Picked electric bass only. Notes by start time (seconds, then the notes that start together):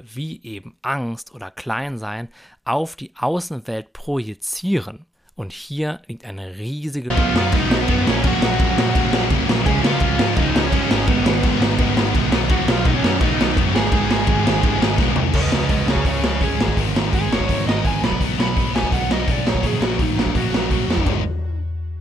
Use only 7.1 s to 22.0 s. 7.17 B1
7.35 F#2
7.52 B1
7.88 F#2
8.07 A#1
8.24 A#1
8.41 A#1
8.60 A#1
8.78 A#1
8.96 A#1
9.13 A#1
9.30 C#2
9.48 A#1
9.65 C#2
9.84 C#2
10.01 C#2
10.19 G#2
10.36 C#2
10.72 G#2
10.91 G#1
11.08 G#1
11.25 G#1
11.43 G#1
11.60 G#1
11.79 G#1
11.97 G#1
12.15 B1
12.34 B1
12.49 B1
12.68 B1
12.85 B1
13.03 F#2
13.21 B1
13.56 F#2
13.75 G#1
13.92 G#1
14.09 G#1
14.27 G#1
14.46 G#1
14.63 G#1
14.81 G#1
14.99 B1
15.17 C2
15.35 C#2
15.52 C#2
15.69 C#2
15.88 C#2
16.05 C#2
16.41 C#2
16.58 G#1
16.77 G#1
16.95 G#1
17.13 G#1
17.30 G#1
17.49 G#1
17.66 G#1
17.85 G#1
18.02 B1
18.21 B1
18.38 B1
18.57 B1
18.75 B1
18.92 B1
19.27 B1
19.45 A#1
19.63 A#1
19.81 A#1
19.99 A#1
20.16 A#1
20.35 A#1
20.52 A#1
20.71 A#1
20.87 F2
21.07 G#1